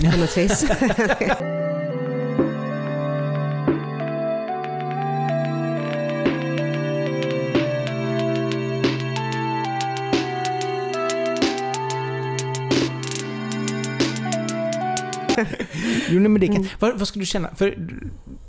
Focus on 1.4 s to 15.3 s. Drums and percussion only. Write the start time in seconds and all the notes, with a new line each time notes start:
1.42 closed hi-hat
1.58 closed hi-hat
1.90 closed hi-hat
2.06 closed hi-hat
2.23 closed hi-hat
2.39 snare
2.87 closed hi-hat
3.19 closed hi-hat
3.35 closed hi-hat
3.51 closed hi-hat
3.68 snare
3.84 closed hi-hat
4.00 closed hi-hat
4.08 closed hi-hat
4.48 closed hi-hat
4.64 closed hi-hat
4.80 closed hi-hat
4.91 closed hi-hat
5.02 closed hi-hat
5.29 closed hi-hat
5.45 closed hi-hat
5.77 closed hi-hat
5.80 closed hi-hat
5.83 closed hi-hat
5.85 closed hi-hat
5.88 closed hi-hat
5.91 closed hi-hat
5.93 closed hi-hat
6.10 closed hi-hat
6.26 snare
6.42 closed hi-hat
6.58 closed hi-hat
6.74 closed hi-hat
7.06 closed hi-hat
7.23 closed hi-hat
7.31 closed hi-hat
7.55 snare
7.87 closed hi-hat
8.19 closed hi-hat
8.36 closed hi-hat
8.52 closed hi-hat
8.84 snare
9.00 closed hi-hat
9.16 closed hi-hat
9.32 closed hi-hat
9.65 closed hi-hat
9.81 closed hi-hat
9.97 closed hi-hat
10.13 snare
10.45 closed hi-hat
10.61 closed hi-hat
10.94 closed hi-hat
11.10 closed hi-hat
11.26 closed hi-hat
11.37 closed hi-hat
11.42 snare
11.47 closed hi-hat
11.58 closed hi-hat
11.74 closed hi-hat
11.90 closed hi-hat
12.39 closed hi-hat
12.55 closed hi-hat
12.71 snare
12.76 snare
12.82 snare
13.03 closed hi-hat
13.07 closed hi-hat
13.11 closed hi-hat
13.15 closed hi-hat
13.19 closed hi-hat
13.52 closed hi-hat
13.68 closed hi-hat
13.84 closed hi-hat
14.00 snare
14.16 closed hi-hat
14.32 closed hi-hat
14.49 closed hi-hat
14.73 closed hi-hat
14.97 closed hi-hat
15.13 closed hi-hat
15.29 snare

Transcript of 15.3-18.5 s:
jo, men det kan, Mm. vad, vad skulle du känna? För,